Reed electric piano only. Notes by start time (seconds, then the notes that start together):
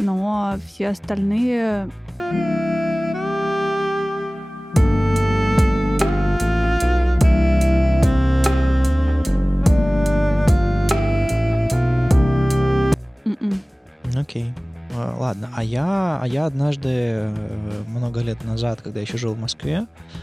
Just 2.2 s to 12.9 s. Already playing: D4
2.29 C2 E3
2.33 G3 A#3
2.37 D4
4.74 F3 A3
4.80 A#3 D4
7.18 E3 G3
7.24 A#3 D4
9.64 F3 A3
9.69 A#3 C4
9.79 D4
12.08 E3 G3
12.14 A#3 D4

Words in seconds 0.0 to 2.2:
Но все остальные...